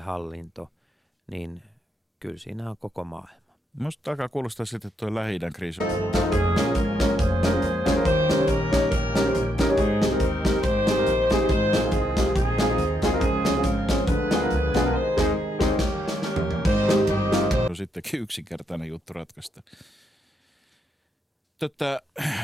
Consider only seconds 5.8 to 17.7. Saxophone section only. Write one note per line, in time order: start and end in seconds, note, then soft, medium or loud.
5.80 6.29 C4 medium
5.80 6.29 D#4 medium
5.80 6.10 A4 medium
6.31 6.76 C#4 medium
6.31 6.72 G#4 loud
6.76 7.59 C#4 medium
6.76 7.19 A#4 medium
7.19 8.02 G#4 medium
7.19 8.04 C5 loud
8.05 8.49 G4 medium
8.05 8.45 C5 loud
8.48 8.91 C#4 medium
8.48 8.91 G4 medium
8.48 8.89 A#4 medium
8.91 9.59 C#4 medium
8.91 9.59 G4 medium
8.91 9.54 A#4 medium
9.76 10.60 C4 medium
9.76 10.20 D#4 medium
9.76 10.17 G#4 medium
10.20 10.63 D#4 medium
10.20 10.63 G4 medium
10.20 10.63 A#4 medium
10.62 11.46 D#4 medium
10.62 11.46 G4 medium
10.62 11.48 C5 loud
11.49 11.92 D#4 medium
11.49 12.32 F4 medium
11.49 11.89 C5 loud
11.92 12.35 C4 medium
11.92 12.35 D#4 medium
11.92 12.33 G#4 medium
12.34 13.18 C4 medium
12.34 13.18 D#4 medium
12.34 12.98 G#4 medium
13.20 14.03 C4 medium
13.20 13.64 F4 medium
13.20 13.61 G#4 medium
13.64 14.05 F4 medium
13.64 14.07 A#4 medium
14.07 14.90 F4 medium
14.07 14.89 G#4 medium
14.07 14.93 B4 medium
14.93 15.76 D#4 medium
14.93 15.34 G#4 medium
14.93 15.27 C5 medium
15.26 15.36 A#4 medium
15.35 15.60 G#4 medium
15.59 16.42 A#3 medium
15.59 16.21 C#4 medium
15.59 16.17 G4 medium
16.22 16.62 C#4 medium
16.22 16.62 G4 medium
16.22 16.63 A#4 medium
16.65 17.47 D#4 medium
16.65 16.96 G4 medium
16.65 16.96 C5 loud
17.08 17.50 G4 medium
17.08 17.51 C5 medium
17.08 17.52 D#5 loud
17.51 17.68 D#4 medium
17.51 17.68 G4 medium
17.51 17.68 C5 loud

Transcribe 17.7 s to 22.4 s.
on sittenkin yksinkertainen juttu ratkaista. Tota,